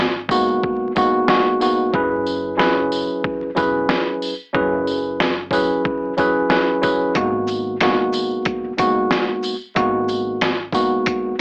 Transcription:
Already playing: upright bass G#1
0.29 tine electric piano G#2 G#3 A#3 B3 F#4, kick, tambourine
0.63 kick
0.95 tine electric piano G#2 G#3 A#3 B3 F#4, kick, tambourine
1.27 tine electric piano G#2 G#3 A#3 B3 F#4, snare
1.60 tine electric piano G#2 G#3 A#3 B3 F#4, tambourine
1.93 upright bass F#1, tine electric piano F#3 C#4 E4 G#4 B4, kick
2.26 tambourine
2.57 tine electric piano F#3 C#4 E4 G#4 B4, snare
2.92 tambourine
3.24 kick
3.43 muted upright bass stroke
3.55 upright bass E1, tine electric piano F#3 C#4 E4 G#4 B4, kick, tambourine
3.89 snare
4.22 tambourine
4.53 upright bass F#1, tine electric piano F#3 C#4 E4 G#4 B4, kick
4.87 tambourine
5.20 snare
5.51 tine electric piano F#3 C#4 E4 G#4 B4, kick, tambourine
5.85 kick
6.17 tine electric piano F#3 C#4 E4 G#4 B4, kick, tambourine
6.49 tine electric piano F#3 C#4 E4 G#4 B4, snare
6.81 tine electric piano F#3 C#4 E4 G#4 B4, kick, tambourine
7.14 upright bass G#1, tine electric piano G#2 G#3 A#3 B3 F#4, kick, closed hi-hat
7.47 tambourine, shaker
7.80 tine electric piano G#2 G#3 A#3 B3 F#4, snare, closed hi-hat
8.13 tambourine, shaker
8.45 kick, closed hi-hat
8.64 muted upright bass stroke
8.77 upright bass F#1, tine electric piano G#2 G#3 A#3 B3 F#4, kick, closed hi-hat, tambourine, shaker
9.11 snare, closed hi-hat
9.43 tambourine, shaker
9.74 upright bass G#1, tine electric piano G#2 G#3 A#3 B3 F#4, kick, closed hi-hat
10.08 tambourine, shaker
10.41 snare, closed hi-hat
10.72 tine electric piano G#2 G#3 A#3 B3 F#4, kick, tambourine, shaker
11.06 kick, closed hi-hat

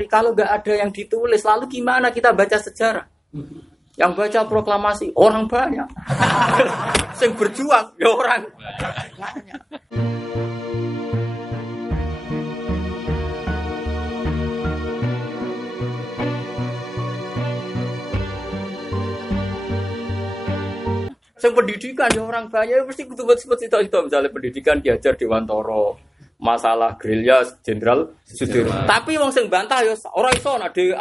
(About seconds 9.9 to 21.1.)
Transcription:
Already playing: ambient pad A#3 D4 F4 A#4, viola section F4, violin section A#4 D5
9.96 analog synth bass A#2, cello section A#2, synth arpeggio sound A#3, viola section A#3
10.35 analog synth bass A#2, cello section A#2, viola section D3, synth arpeggio sound D4
10.74 analog synth bass A#2
11.13 analog synth bass A#2, cello section A#2, viola section A#3, synth arpeggio sound A#3
11.51 analog synth bass A#2, cello section A#2, viola section D3, synth arpeggio sound D4
11.91 analog synth bass D#2, synth arpeggio sound D#3, cello section D#3, viola section A#3 F#4, ambient pad A#3 D#4 F#4 A#4, violin section A#4 D#5, taiko
12.29 viola section D#3, analog synth bass D#3, cello section D#3, synth arpeggio sound A#3
12.68 analog synth bass D#2, cello section D#3, viola section F#3, synth arpeggio sound F#3
13.07 analog synth bass D#2, synth arpeggio sound D#3, cello section D#3, viola section A#3, taiko
13.46 analog synth bass D#2, viola section D#3, cello section D#3, synth arpeggio sound F#3, felt piano F#5 F#6
13.86 analog synth bass D#2
14.24 analog synth bass D#2, synth arpeggio sound D#3, cello section D#3, viola section A#3
14.63 analog synth bass D#2, viola section D#3, cello section D#3, synth arpeggio sound F#3, felt piano F6
15.02 analog synth bass B2, cello section B2, ambient pad F#3 D4 B4, synth arpeggio sound B3, viola section D4, violin section B4 D5
15.41 cello section B2, viola section F#3, analog synth bass B3, synth arpeggio sound F#4
15.80 cello section B2, analog synth bass B2, viola section B3, synth arpeggio sound D4
16.19 cello section B2, analog synth bass B2, synth arpeggio sound B3, viola section D4
16.58 analog synth bass B2, cello section B2, viola section F#3, synth arpeggio sound D4
16.97 analog synth bass B2, felt piano C#6
17.36 analog synth bass B2, cello section B2, synth arpeggio sound B3, viola section D4
17.75 analog synth bass B2, cello section B2, viola section F#3, synth arpeggio sound D4
18.13 analog synth bass G2, cello section G2, synth arpeggio sound G3, ambient pad A#3 G4 A#4, viola section D4 G4, violin section A#4, taiko
18.53 cello section G2, analog synth bass G3, viola section G3, synth arpeggio sound D4
18.92 analog synth bass G2, cello section G2, synth arpeggio sound A#3, viola section A#3, felt piano C6
19.31 analog synth bass G2, cello section G2, synth arpeggio sound G3, viola section D4, taiko
19.70 cello section G2, analog synth bass G2, viola section G3, synth arpeggio sound A#3
20.09 analog synth bass G2
20.48 analog synth bass G2, cello section G2, synth arpeggio sound G3, viola section D4
20.85 analog synth bass G2, cello section G2, viola section G3, synth arpeggio sound A#3, felt piano A#4 A#5

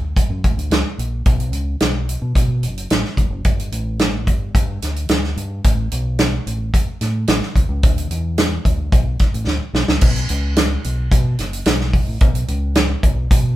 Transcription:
Already playing: fingered electric bass D2
0.17 kick, closed hi-hat
0.30 fingered electric bass F#2
0.44 fingered electric bass A1, kick, closed hi-hat
0.57 fingered electric bass D2, closed hi-hat
0.70 fingered electric bass C#2, snare, closed hi-hat
0.98 fingered electric bass A#1, closed hi-hat
1.26 fingered electric bass B1, kick, closed hi-hat
1.40 closed hi-hat
1.52 fingered electric bass C#2, closed hi-hat
1.80 fingered electric bass B1, snare, closed hi-hat
2.09 closed hi-hat
2.22 fingered electric bass B2
2.35 fingered electric bass B2, kick, closed hi-hat
2.63 fingered electric bass F#1, closed hi-hat
2.77 closed hi-hat
2.90 fingered electric bass A1, snare, closed hi-hat
3.04 snare
3.17 fingered electric bass F1, kick, closed hi-hat
3.30 fingered electric bass F#1
3.44 fingered electric bass G1, kick, closed hi-hat
3.60 closed hi-hat
3.72 fingered electric bass A1, closed hi-hat
3.99 snare, closed hi-hat
4.27 fingered electric bass G1, kick, closed hi-hat
4.54 fingered electric bass G2, kick, closed hi-hat
4.82 fingered electric bass D2, snare, closed hi-hat
4.96 closed hi-hat
5.09 fingered electric bass D2, snare, closed hi-hat
5.24 snare
5.36 fingered electric bass G2, closed hi-hat
5.64 fingered electric bass A1, kick, closed hi-hat
5.92 fingered electric bass B1, closed hi-hat
6.19 snare, closed hi-hat
6.46 fingered electric bass A1, closed hi-hat
6.74 kick, closed hi-hat
6.88 muted fingered electric bass stroke
7.01 fingered electric bass A2, snare, closed hi-hat
7.27 fingered electric bass A1, snare, closed hi-hat
7.42 snare
7.56 fingered electric bass C2, kick, closed hi-hat
7.69 fingered electric bass C#2
7.83 fingered electric bass D2, kick, closed hi-hat
7.98 closed hi-hat
8.11 fingered electric bass E2, closed hi-hat
8.38 snare, closed hi-hat
8.65 fingered electric bass D2, kick, closed hi-hat
8.92 fingered electric bass B1, kick, closed hi-hat
9.19 kick, snare, closed hi-hat
9.34 fingered electric bass A1, closed hi-hat
9.47 fingered electric bass D2, snare
9.73 fingered electric bass B1, snare
9.88 fingered electric bass C#2, snare
10.01 fingered electric bass B1, kick, crash
10.16 closed hi-hat
10.29 fingered electric bass C#2, closed hi-hat
10.56 snare, closed hi-hat
10.84 fingered electric bass B1, closed hi-hat
11.11 fingered electric bass B2, kick, closed hi-hat
11.39 fingered electric bass F#1, snare, closed hi-hat
11.53 closed hi-hat
11.66 fingered electric bass B1, snare, closed hi-hat
11.80 snare
11.93 kick, open hi-hat
12.07 fingered electric bass A1
12.21 fingered electric bass B1, kick, closed hi-hat
12.35 closed hi-hat
12.48 fingered electric bass C#2, closed hi-hat
12.75 snare, closed hi-hat
13.03 fingered electric bass B1, kick, closed hi-hat
13.31 fingered electric bass B2, kick, closed hi-hat

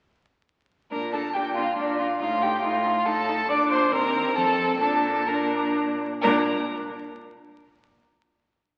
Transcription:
0.91 cello A#2, viola D4, violin A#4 A#5
1.13 viola D4, violin A4 A5
1.34 cello A#2, viola D4, violin G4 G5
1.55 viola D4, violin F4 F5
1.76 cello A#2, violin D4 D5, viola D4
1.98 viola D4, violin F4 F5
2.19 cello A2, viola D#4, violin F4 F5
2.42 viola D#4, violin G4 G5
2.63 cello A2, viola D#4, violin F4 F5
2.85 viola D#4
3.05 cello A2, viola D#4, violin A4 A5
3.28 viola D#4
3.48 cello A#2, viola D4, violin D5 D6
3.70 violin C5 C6
3.92 cello D#2, viola C4, violin A#4 A#5
4.36 cello F2, viola C4, violin A4 A5
4.80 cello A#2, viola D4, violin A4 A5
5.26 viola D4, violin A#4 A#5
6.21 cello A#2, viola D4, violin A#4 A#5

